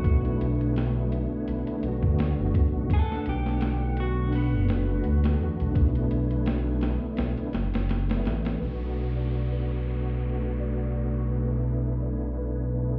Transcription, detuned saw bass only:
0, 0, Header, 1, 2, 480
1, 0, Start_track
1, 0, Key_signature, 2, "minor"
1, 0, Tempo, 714286
1, 24, Time_signature, 4, 2, 24, 8
1, 8728, End_track
2, 0, Start_track
2, 0, Title_t, "Detuned saw bass"
2, 0, Program_c, 0, 39
2, 0, Note_on_c, 0, 35, 107
2, 251, Note_off_c, 0, 35, 0
2, 278, Note_on_c, 0, 35, 95
2, 859, Note_off_c, 0, 35, 0
2, 998, Note_on_c, 0, 35, 77
2, 1109, Note_off_c, 0, 35, 0
2, 1232, Note_on_c, 0, 35, 86
2, 1365, Note_on_c, 0, 38, 89
2, 1375, Note_off_c, 0, 35, 0
2, 1569, Note_off_c, 0, 38, 0
2, 1608, Note_on_c, 0, 30, 82
2, 1697, Note_off_c, 0, 30, 0
2, 1849, Note_on_c, 0, 35, 109
2, 1937, Note_off_c, 0, 35, 0
2, 2198, Note_on_c, 0, 35, 93
2, 3044, Note_on_c, 0, 30, 100
2, 3054, Note_off_c, 0, 35, 0
2, 3367, Note_off_c, 0, 30, 0
2, 3396, Note_on_c, 0, 38, 90
2, 3605, Note_off_c, 0, 38, 0
2, 3634, Note_on_c, 0, 40, 82
2, 3747, Note_off_c, 0, 40, 0
2, 3766, Note_on_c, 0, 35, 105
2, 4088, Note_off_c, 0, 35, 0
2, 4111, Note_on_c, 0, 35, 99
2, 4696, Note_off_c, 0, 35, 0
2, 4831, Note_on_c, 0, 35, 78
2, 4945, Note_off_c, 0, 35, 0
2, 5070, Note_on_c, 0, 30, 81
2, 5185, Note_off_c, 0, 30, 0
2, 5203, Note_on_c, 0, 30, 95
2, 5526, Note_off_c, 0, 30, 0
2, 5547, Note_on_c, 0, 33, 95
2, 5760, Note_off_c, 0, 33, 0
2, 5790, Note_on_c, 0, 35, 74
2, 8728, Note_off_c, 0, 35, 0
2, 8728, End_track
0, 0, End_of_file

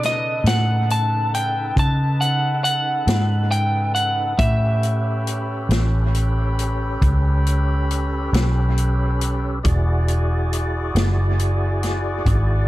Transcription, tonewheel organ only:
0, 0, Header, 1, 2, 480
1, 0, Start_track
1, 0, Tempo, 874636
1, 2410, Time_signature, 12, 3, 24, 8
1, 6953, End_track
2, 0, Start_track
2, 0, Title_t, "Tonewheel organ"
2, 0, Program_c, 0, 16
2, 0, Note_on_c, 0, 49, 64
2, 0, Note_on_c, 0, 63, 63
2, 0, Note_on_c, 0, 69, 66
2, 0, Note_on_c, 0, 71, 64
2, 2382, Note_off_c, 0, 49, 0
2, 2382, Note_off_c, 0, 63, 0
2, 2384, Note_off_c, 0, 69, 0
2, 2384, Note_off_c, 0, 71, 0
2, 2401, Note_on_c, 0, 61, 65
2, 2401, Note_on_c, 0, 67, 70
2, 2401, Note_on_c, 0, 69, 63
2, 2401, Note_on_c, 0, 71, 67
2, 5264, Note_off_c, 0, 61, 0
2, 5264, Note_off_c, 0, 69, 0
2, 5265, Note_off_c, 0, 67, 0
2, 5265, Note_off_c, 0, 71, 0
2, 5287, Note_on_c, 0, 74, 67
2, 5289, Note_on_c, 0, 66, 69
2, 5291, Note_on_c, 0, 68, 65
2, 5292, Note_on_c, 0, 64, 67
2, 6953, Note_off_c, 0, 64, 0
2, 6953, Note_off_c, 0, 66, 0
2, 6953, Note_off_c, 0, 68, 0
2, 6953, Note_off_c, 0, 74, 0
2, 6953, End_track
0, 0, End_of_file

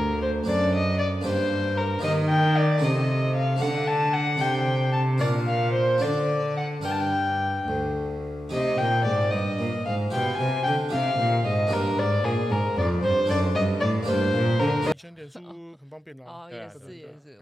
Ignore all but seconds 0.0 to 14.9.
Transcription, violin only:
0, 0, Header, 1, 2, 480
1, 0, Start_track
1, 0, Key_signature, -2, "minor"
1, 0, Tempo, 524017
1, 438, Time_signature, 6, 3, 24, 8
1, 4277, Tempo, 539568
1, 5717, Tempo, 554529
1, 7653, Key_signature, -3, "minor"
1, 8117, Tempo, 526778
1, 13458, End_track
2, 0, Start_track
2, 0, Title_t, "Violin"
2, 0, Program_c, 0, 40
2, 0, Note_on_c, 0, 70, 60
2, 190, Note_off_c, 0, 70, 0
2, 202, Note_on_c, 0, 72, 69
2, 276, Note_off_c, 0, 72, 0
2, 440, Note_on_c, 0, 74, 68
2, 673, Note_off_c, 0, 74, 0
2, 685, Note_on_c, 0, 75, 73
2, 897, Note_off_c, 0, 75, 0
2, 903, Note_on_c, 0, 74, 80
2, 976, Note_off_c, 0, 74, 0
2, 1157, Note_on_c, 0, 72, 77
2, 1623, Note_on_c, 0, 70, 72
2, 1637, Note_off_c, 0, 72, 0
2, 1863, Note_off_c, 0, 70, 0
2, 1868, Note_on_c, 0, 75, 78
2, 1941, Note_off_c, 0, 75, 0
2, 2098, Note_on_c, 0, 79, 79
2, 2358, Note_on_c, 0, 74, 71
2, 2372, Note_off_c, 0, 79, 0
2, 2598, Note_on_c, 0, 75, 63
2, 2611, Note_off_c, 0, 74, 0
2, 3067, Note_off_c, 0, 75, 0
2, 3072, Note_on_c, 0, 77, 68
2, 3312, Note_on_c, 0, 78, 68
2, 3326, Note_off_c, 0, 77, 0
2, 3548, Note_on_c, 0, 81, 77
2, 3562, Note_off_c, 0, 78, 0
2, 3787, Note_on_c, 0, 78, 77
2, 3801, Note_off_c, 0, 81, 0
2, 4037, Note_on_c, 0, 79, 67
2, 4051, Note_off_c, 0, 78, 0
2, 4500, Note_off_c, 0, 79, 0
2, 4505, Note_on_c, 0, 81, 70
2, 4576, Note_off_c, 0, 81, 0
2, 4753, Note_on_c, 0, 74, 72
2, 4824, Note_off_c, 0, 74, 0
2, 4991, Note_on_c, 0, 77, 72
2, 5217, Note_off_c, 0, 77, 0
2, 5222, Note_on_c, 0, 72, 75
2, 5475, Note_on_c, 0, 74, 60
2, 5488, Note_off_c, 0, 72, 0
2, 5958, Note_off_c, 0, 74, 0
2, 5962, Note_on_c, 0, 78, 63
2, 6031, Note_off_c, 0, 78, 0
2, 6199, Note_on_c, 0, 79, 62
2, 6256, Note_on_c, 0, 81, 50
2, 6269, Note_off_c, 0, 79, 0
2, 6326, Note_on_c, 0, 79, 64
2, 6339, Note_off_c, 0, 81, 0
2, 6926, Note_off_c, 0, 79, 0
2, 7647, Note_on_c, 0, 75, 69
2, 7873, Note_on_c, 0, 79, 70
2, 7886, Note_off_c, 0, 75, 0
2, 8101, Note_off_c, 0, 79, 0
2, 8107, Note_on_c, 0, 74, 66
2, 8344, Note_on_c, 0, 75, 58
2, 8357, Note_off_c, 0, 74, 0
2, 8837, Note_off_c, 0, 75, 0
2, 8842, Note_on_c, 0, 77, 68
2, 8915, Note_off_c, 0, 77, 0
2, 9084, Note_on_c, 0, 79, 66
2, 9304, Note_off_c, 0, 79, 0
2, 9310, Note_on_c, 0, 80, 75
2, 9549, Note_off_c, 0, 80, 0
2, 9554, Note_on_c, 0, 79, 77
2, 9627, Note_off_c, 0, 79, 0
2, 9811, Note_on_c, 0, 77, 76
2, 10286, Note_off_c, 0, 77, 0
2, 10303, Note_on_c, 0, 75, 67
2, 10547, Note_on_c, 0, 70, 70
2, 10561, Note_off_c, 0, 75, 0
2, 10784, Note_on_c, 0, 74, 73
2, 10798, Note_off_c, 0, 70, 0
2, 11024, Note_on_c, 0, 68, 70
2, 11037, Note_off_c, 0, 74, 0
2, 11267, Note_on_c, 0, 70, 61
2, 11281, Note_off_c, 0, 68, 0
2, 11503, Note_off_c, 0, 70, 0
2, 11508, Note_on_c, 0, 74, 70
2, 11581, Note_off_c, 0, 74, 0
2, 11731, Note_on_c, 0, 72, 77
2, 11970, Note_off_c, 0, 72, 0
2, 11982, Note_on_c, 0, 74, 79
2, 12055, Note_off_c, 0, 74, 0
2, 12209, Note_on_c, 0, 75, 81
2, 12281, Note_off_c, 0, 75, 0
2, 12440, Note_on_c, 0, 74, 78
2, 12513, Note_off_c, 0, 74, 0
2, 12686, Note_on_c, 0, 72, 81
2, 13159, Note_on_c, 0, 70, 78
2, 13173, Note_off_c, 0, 72, 0
2, 13406, Note_on_c, 0, 75, 84
2, 13419, Note_off_c, 0, 70, 0
2, 13458, Note_off_c, 0, 75, 0
2, 13458, End_track
0, 0, End_of_file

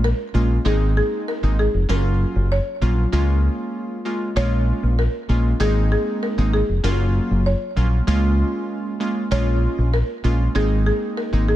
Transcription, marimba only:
0, 0, Header, 1, 2, 480
1, 0, Start_track
1, 0, Key_signature, -5, "major"
1, 0, Tempo, 618557
1, 1466, Time_signature, 4, 2, 24, 8
1, 8968, End_track
2, 0, Start_track
2, 0, Title_t, "Marimba"
2, 0, Program_c, 0, 12
2, 34, Note_on_c, 0, 70, 102
2, 479, Note_off_c, 0, 70, 0
2, 513, Note_on_c, 0, 68, 90
2, 745, Note_off_c, 0, 68, 0
2, 754, Note_on_c, 0, 68, 85
2, 996, Note_on_c, 0, 70, 96
2, 997, Note_off_c, 0, 68, 0
2, 1236, Note_on_c, 0, 68, 86
2, 1238, Note_off_c, 0, 70, 0
2, 1454, Note_off_c, 0, 68, 0
2, 1476, Note_on_c, 0, 70, 91
2, 1954, Note_on_c, 0, 73, 93
2, 1965, Note_off_c, 0, 70, 0
2, 3119, Note_off_c, 0, 73, 0
2, 3389, Note_on_c, 0, 73, 115
2, 3836, Note_off_c, 0, 73, 0
2, 3871, Note_on_c, 0, 70, 102
2, 4351, Note_on_c, 0, 68, 95
2, 4362, Note_off_c, 0, 70, 0
2, 4572, Note_off_c, 0, 68, 0
2, 4593, Note_on_c, 0, 68, 88
2, 4833, Note_on_c, 0, 70, 94
2, 4836, Note_off_c, 0, 68, 0
2, 5071, Note_on_c, 0, 68, 92
2, 5076, Note_off_c, 0, 70, 0
2, 5292, Note_off_c, 0, 68, 0
2, 5311, Note_on_c, 0, 70, 95
2, 5791, Note_on_c, 0, 73, 91
2, 5803, Note_off_c, 0, 70, 0
2, 6957, Note_off_c, 0, 73, 0
2, 7230, Note_on_c, 0, 73, 105
2, 7710, Note_on_c, 0, 70, 97
2, 7722, Note_off_c, 0, 73, 0
2, 8157, Note_off_c, 0, 70, 0
2, 8192, Note_on_c, 0, 68, 94
2, 8421, Note_off_c, 0, 68, 0
2, 8431, Note_on_c, 0, 68, 88
2, 8671, Note_on_c, 0, 70, 91
2, 8675, Note_off_c, 0, 68, 0
2, 8913, Note_on_c, 0, 68, 90
2, 8916, Note_off_c, 0, 70, 0
2, 8968, Note_off_c, 0, 68, 0
2, 8968, End_track
0, 0, End_of_file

